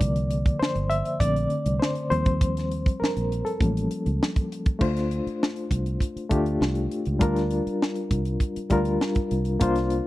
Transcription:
Already playing: D5
0.00 C2 D3 F3 A#3, kick, closed hi-hat
0.16 closed hi-hat
0.31 closed hi-hat
0.46 kick, closed hi-hat
0.59 C5, muted fingered electric bass stroke, snare
0.76 G1, closed hi-hat
0.90 E5, closed hi-hat
1.05 closed hi-hat
1.20 A#1 D3 A3 C4 D5, kick, closed hi-hat
1.36 closed hi-hat
1.50 closed hi-hat
1.66 C2, closed hi-hat
1.80 C5, snare
1.96 closed hi-hat
2.10 D#2 F3 G3 C4 C5, closed hi-hat
2.26 kick, closed hi-hat
2.41 kick, closed hi-hat
2.57 snare, closed hi-hat
2.71 closed hi-hat
2.86 kick, closed hi-hat
3.00 A#4, muted fingered electric bass stroke, snare
3.17 A#1, closed hi-hat
3.32 closed hi-hat
3.45 A4, closed hi-hat
3.60 A1 F3 G3 A#3 C#4, kick, closed hi-hat
3.77 closed hi-hat
3.91 closed hi-hat
4.06 C#2, closed hi-hat
4.23 snare
4.36 kick, closed hi-hat
4.52 closed hi-hat
4.66 kick, closed hi-hat
4.79 D2 A3 D4 F4 C5, kick, crash
4.97 snare, closed hi-hat
5.11 closed hi-hat
5.27 muted fingered electric bass stroke, closed hi-hat
5.43 snare
5.56 closed hi-hat
5.71 C2, kick, closed hi-hat
5.86 closed hi-hat
6.00 kick, closed hi-hat
6.16 muted fingered electric bass stroke, closed hi-hat
6.29 D2 A3 D4 F4 G4, kick, closed hi-hat
6.46 closed hi-hat
6.61 C2, snare
6.75 closed hi-hat
6.91 closed hi-hat
7.06 C#2, closed hi-hat
7.19 D2 G3 D4 F4 A#4, kick, closed hi-hat
7.36 snare, closed hi-hat
7.51 closed hi-hat
7.67 muted fingered electric bass stroke, closed hi-hat
7.82 snare
7.96 closed hi-hat
8.11 C2, kick, closed hi-hat
8.25 closed hi-hat
8.40 kick, closed hi-hat
8.56 muted fingered electric bass stroke, closed hi-hat
8.70 D2 G3 D4 F4 A#4, kick, closed hi-hat
8.85 closed hi-hat
9.01 snare
9.15 kick, closed hi-hat
9.31 C2, closed hi-hat
9.45 closed hi-hat
9.60 C2 A#3 D4 F4 C5, kick, closed hi-hat
9.76 snare, closed hi-hat
9.90 closed hi-hat

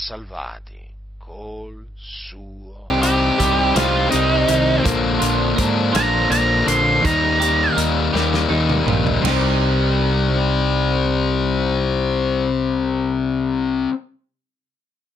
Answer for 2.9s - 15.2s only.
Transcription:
Already playing: C2 C3 G3 C4 G4
3.01 G3 C4 D#4 G4, closed hi-hat
3.38 C2 C3 G3 C4 D#4, kick, closed hi-hat
3.74 C2 C3 G3 C4 D#4 F4 G4, snare, closed hi-hat
4.10 C2 C3 G3 C4 D#4, closed hi-hat
4.47 C2 D#3, closed hi-hat
4.83 A#1 A#2 D3 F3 A#3 D4, kick, closed hi-hat
5.19 A#1 F3 A#3 D4 F4, closed hi-hat
5.57 G#2 D3 F3 A#3 D4, kick, closed hi-hat
5.92 A#1 A#2 D3 F3 A#3 D4 F4 A#5, snare, closed hi-hat
6.30 A#1 D3 F3 A#3 D4 A#5, closed hi-hat
6.66 A#1 D3 C6, closed hi-hat
7.03 D#2 D#3 G3 A#3 D#4 A#5, kick, closed hi-hat
7.39 G3 A#3 D#4 G4, closed hi-hat
7.77 D#2 D#3 G3 A#3 D#4, closed hi-hat
8.13 D#2 D#3 G3 A#3 D#4 G4, snare
8.34 snare
8.50 D#2 D#3 G3 A#3 D#4
8.69 mid tom
8.86 A#1 F3, mid tom
9.07 floor tom
9.23 C2 C3 G3 D#4 G4, snare, crash
9.27 C4

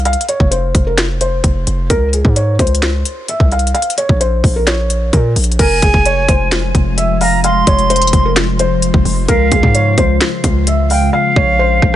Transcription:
Already playing: C2
0.05 F5, closed hi-hat
0.13 closed hi-hat
0.21 closed hi-hat
0.29 C#5, closed hi-hat
0.40 F1, kick
0.51 C5, closed hi-hat
0.75 F1, kick, closed hi-hat
0.87 A#4
0.98 snare, clap, closed hi-hat
1.21 C5, closed hi-hat
1.44 F1, kick, closed hi-hat
1.67 F1, closed hi-hat
1.90 C#2 A#4, kick, closed hi-hat
2.13 G#4, closed hi-hat
2.25 G#2, kick
2.36 C#5, closed hi-hat
2.59 C#2 C5, kick, closed hi-hat
2.67 closed hi-hat
2.75 closed hi-hat
2.82 snare, clap, closed hi-hat
3.05 closed hi-hat
3.28 E5, closed hi-hat
3.40 C2, kick
3.52 F5, closed hi-hat
3.59 closed hi-hat
3.67 closed hi-hat
3.74 F5, closed hi-hat
3.82 closed hi-hat
3.90 closed hi-hat
3.98 C#5, closed hi-hat
4.09 A#1, kick
4.20 C5, closed hi-hat
4.44 A#1, kick, open hi-hat
4.56 A#4
4.67 C#5, snare, clap, closed hi-hat
4.90 closed hi-hat
5.13 A#2 A#4, kick, closed hi-hat
5.36 A#1, closed hi-hat, open hi-hat
5.44 closed hi-hat
5.52 closed hi-hat
5.59 F1 C3 F3 G#3 F4 A#4 G#5, kick, closed hi-hat, crash
5.82 F1 G#4, kick, closed hi-hat
5.94 F1, kick
6.05 C#5, closed hi-hat
6.28 F1 C5, kick, closed hi-hat
6.52 snare, clap, closed hi-hat
6.75 F1, kick, closed hi-hat
6.98 E5, closed hi-hat
7.21 F5 A#5, open hi-hat
7.44 F5 C6, closed hi-hat
7.67 F1 C#5, kick, closed hi-hat
7.79 closed hi-hat
7.90 C5, closed hi-hat
7.96 closed hi-hat
8.02 closed hi-hat
8.07 closed hi-hat
8.13 F1, kick, closed hi-hat
8.25 A#4
8.36 snare, clap, closed hi-hat
8.59 C5, closed hi-hat
8.82 closed hi-hat
8.94 F1, kick
9.05 F1, open hi-hat
9.28 C#2 C#3 A#4 F5, kick, closed hi-hat
9.52 C#2 G#4, kick, closed hi-hat
9.63 G#2, kick
9.74 C#5, closed hi-hat
9.98 C#2 C5, kick, closed hi-hat
10.21 snare, clap, closed hi-hat
10.44 C#2, kick, closed hi-hat
10.67 E5, closed hi-hat
10.90 F5 G5, open hi-hat
11.13 A#3 F5
11.36 A#1 C#5, kick
11.59 C5
11.82 A#1, kick, cross-stick

